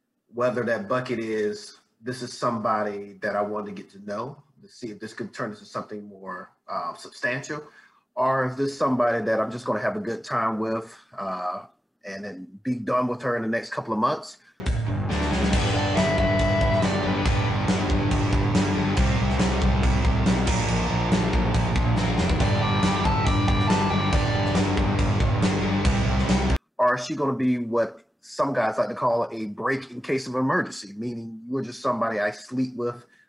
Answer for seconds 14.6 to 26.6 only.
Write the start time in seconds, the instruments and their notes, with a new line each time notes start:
14.66 kick, open hi-hat
14.88 fingered electric bass G1, overdriven electric guitar G2 D3
15.09 fingered electric bass D2, overdriven electric guitar D3 A3 D4, snare
15.21 snare
15.30 fingered electric bass C#2, overdriven electric guitar C#3 G#3 C#4, snare
15.43 snare
15.52 fingered electric bass G1, overdriven electric guitar G2 D3 G3 B3 D4, lead electric guitar G4 B4, kick, crash
15.74 fingered electric bass G1, lead electric guitar A4 D5
15.96 fingered electric bass G1, lead electric guitar B4 E5, snare, crash
16.18 fingered electric bass G1, lead electric guitar B4 E5, kick
16.39 fingered electric bass G1, kick, crash
16.61 fingered electric bass G1, kick
16.73 snare
16.82 fingered electric bass G1, lead electric guitar G4 D5, snare, crash
17.03 fingered electric bass G1, overdriven electric guitar D3 G3 B3 D4, lead electric guitar B4
17.08 overdriven electric guitar G2, lead electric guitar G4
17.25 fingered electric bass G1, overdriven electric guitar G2 D3 G3 B3 D4, kick, crash
17.48 fingered electric bass G1
17.68 fingered electric bass G1, snare, crash
17.90 fingered electric bass G1, kick
18.11 fingered electric bass G1, kick, crash
18.32 fingered electric bass G1, kick
18.54 fingered electric bass G1, snare, crash
18.76 fingered electric bass G1, overdriven electric guitar G2 D3 G3 B3 D4
18.96 fingered electric bass C2, overdriven electric guitar C3 G3 C4, kick, crash
19.00 overdriven electric guitar E4
19.20 fingered electric bass C2
19.30 snare
19.39 fingered electric bass C2, snare, crash
19.62 fingered electric bass C2, kick
19.83 fingered electric bass C2, kick, crash
20.04 fingered electric bass C2, kick
20.26 fingered electric bass B1, snare, crash
20.46 fingered electric bass A#1, overdriven electric guitar A#2 D3 F3 A#3, kick, crash
20.50 overdriven electric guitar D4
20.68 fingered electric bass A#1, crash
20.90 fingered electric bass A#1
21.12 fingered electric bass A#1, snare, crash
21.33 fingered electric bass A#1, kick
21.54 fingered electric bass A#1, kick, crash
21.75 fingered electric bass A#1, kick
21.96 fingered electric bass A#1, overdriven electric guitar A#2 D3 F3 A#3 D4, snare
22.18 fingered electric bass F1, snare
22.29 kick
22.38 fingered electric bass G1, overdriven electric guitar G2 D3 G3 B3 D4, lead electric guitar G4 D5, kick, crash
22.61 fingered electric bass G1, lead electric guitar D5 G5
22.83 fingered electric bass G1, snare, crash
23.05 fingered electric bass G1, lead electric guitar E5 A5, kick
23.25 fingered electric bass G1, lead electric guitar D5 G5, kick, crash
23.48 fingered electric bass G1, lead electric guitar D5 G5, kick
23.59 snare
23.68 fingered electric bass G1, lead electric guitar D5 A5, snare, crash
23.89 fingered electric bass G1, overdriven electric guitar G2 D3 G3 B3 D4, lead electric guitar D5 G5
24.09 overdriven electric guitar G2 D3 G3 B3 D4, crash
24.13 fingered electric bass G1, overdriven electric guitar G3, lead electric guitar G4 D5, kick
24.33 fingered electric bass G1
24.45 snare
24.54 fingered electric bass G1, snare, crash
24.77 fingered electric bass G1, kick
24.99 fingered electric bass G1, kick, crash
25.20 fingered electric bass G1, kick
25.40 fingered electric bass G1, snare, crash
25.61 fingered electric bass G1, overdriven electric guitar G2 D3 G3 B3 D4
25.84 fingered electric bass C2, overdriven electric guitar C3 G3 C4 E4, kick, crash
26.05 fingered electric bass C2
26.18 snare
26.28 fingered electric bass C2, snare, crash
26.50 fingered electric bass C2, kick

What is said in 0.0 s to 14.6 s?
Whether that bucket is this is somebody that I want to get to know to see if this could turn into something more uh, substantial, or is this somebody that I'm just going to have a good time with uh, and then be done with her in the next couple of months?